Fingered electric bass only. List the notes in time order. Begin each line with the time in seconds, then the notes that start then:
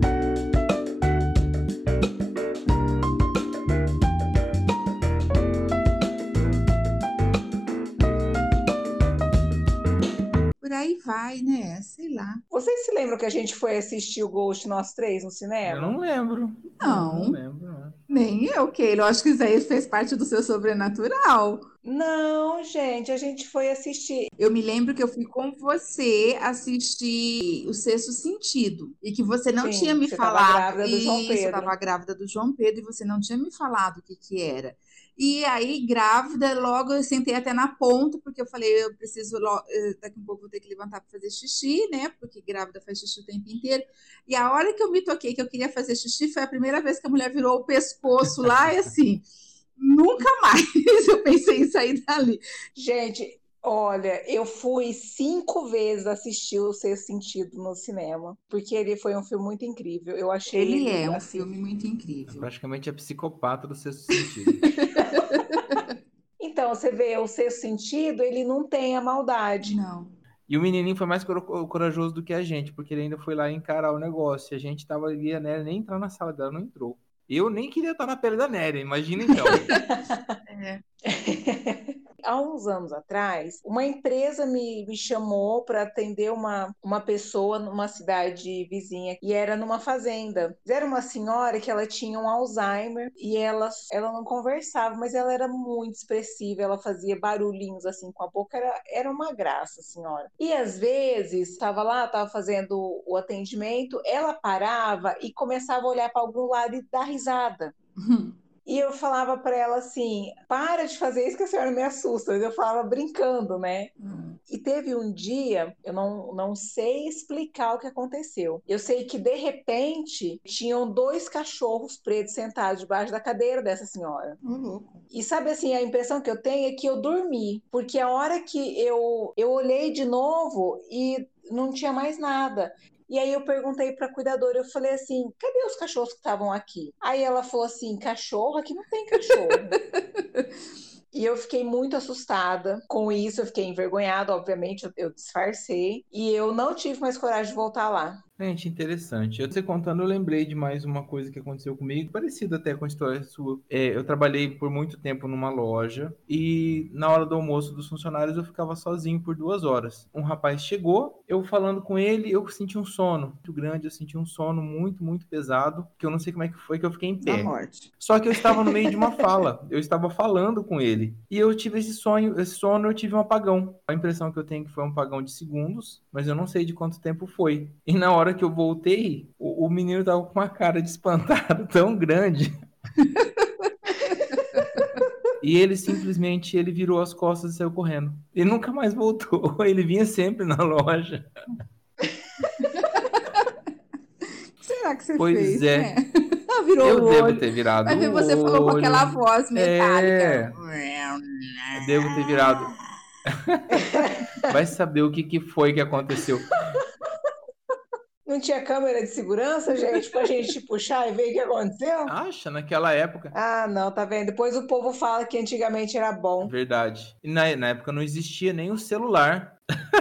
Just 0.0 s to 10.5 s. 0.03 B1
0.54 muted fingered electric bass stroke
1.03 D2
1.36 D2
1.87 B1
2.69 C2
3.68 D2
4.03 E2
4.53 F#2
5.02 E1
5.35 F1
5.86 muted fingered electric bass stroke
6.35 A1
6.68 A1
7.20 G1
8.01 B1
8.52 muted fingered electric bass stroke
9.01 D2
9.34 D#2
9.85 F2
10.34 D#2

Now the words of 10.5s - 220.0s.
Por aí vai, né? Sei lá. Vocês se lembram que a gente foi assistir o Ghost nós três no Eu cinema? não lembro. Não. Não lembro, não. Nem eu, Keilo. Acho que isso aí fez parte do seu sobrenatural. Não, gente, a gente foi assistir. Eu me lembro que eu fui com você assistir o Sexto Sentido e que você não Sim, tinha me você tava falado. grávida do João Isso, Pedro. Eu estava grávida do João Pedro e você não tinha me falado o que que era. E aí, grávida, logo eu sentei até na ponta, porque eu falei, eu preciso, eh, daqui um pouco vou ter que levantar para fazer xixi, né? Porque grávida faz xixi o tempo inteiro. E a hora que eu me toquei que eu queria fazer xixi foi a primeira vez que a mulher virou o pescoço lá e assim, nunca mais eu pensei em sair dali. Gente, olha, eu fui cinco vezes assistir o Sexto Sentido no cinema, porque ele foi um filme muito incrível. Eu achei Ele é um assim, filme muito É incrível. praticamente a psicopata do sexto sentido. Então, você vê, o Sexto Sentido, ele não tem a maldade. Não. E o menininho foi mais corajoso do que a gente, porque ele ainda foi lá encarar o negócio. E a gente tava ali, a Néria nem entrar na sala dela, não entrou. Eu nem queria estar na pele da Néria, imagina então. Há uns anos atrás, uma empresa me, me chamou para atender uma, uma pessoa numa cidade vizinha e era numa fazenda. Era uma senhora que ela tinha um Alzheimer e ela, ela não conversava, mas ela era muito expressiva, ela fazia barulhinhos assim com a boca, era, era uma graça, senhora. E às vezes, estava lá, estava fazendo o atendimento, ela parava e começava a olhar para algum lado e dar risada. E eu falava para ela assim: para de fazer isso que a senhora me assusta. Eu falava brincando, né? Hum. E teve um dia, eu não, não sei explicar o que aconteceu. Eu sei que de repente tinham dois cachorros pretos sentados debaixo da cadeira dessa senhora. Louco. E sabe assim, a impressão que eu tenho é que eu dormi, porque a hora que eu, eu olhei de novo e não tinha mais nada. E aí eu perguntei para a cuidadora, eu falei assim, cadê os cachorros que estavam aqui? Aí ela falou assim, cachorro? Aqui não tem cachorro. E eu fiquei muito assustada com isso, eu fiquei envergonhada, obviamente, eu, eu disfarcei. E eu não tive mais coragem de voltar lá. Gente, interessante. Eu você contando, eu lembrei de mais uma coisa que aconteceu comigo, parecida até com a história sua. É, eu trabalhei por muito tempo numa loja e na hora do almoço dos funcionários eu ficava sozinho por duas horas. Um rapaz chegou, eu falando com ele, eu senti um sono muito grande, eu senti um sono muito, muito pesado, que eu não sei como é que foi que eu fiquei em pé. morte. Só que eu estava no meio de uma fala, eu estava falando com ele. E eu tive esse sonho, esse sono, eu tive um apagão. A impressão que eu tenho é que foi um apagão de segundos, mas eu não sei de quanto tempo foi. E na hora que eu voltei, o, o menino tava com uma cara de espantado tão grande. E ele simplesmente ele virou as costas e saiu correndo. Ele nunca mais voltou. Ele vinha sempre na loja. Será que você Pois fez? é. né? Ah, Virou Eu o devo olho. ter virado. Vai ver, você falou com olho. aquela voz metálica. Eu devo ter virado. Vai saber o que, que foi que aconteceu. Não tinha câmera de segurança, gente, pra gente puxar e ver o que aconteceu? Acha, naquela época. Ah, não, tá vendo? Depois o povo fala que antigamente era bom. Verdade. E na, na época não existia nem o celular.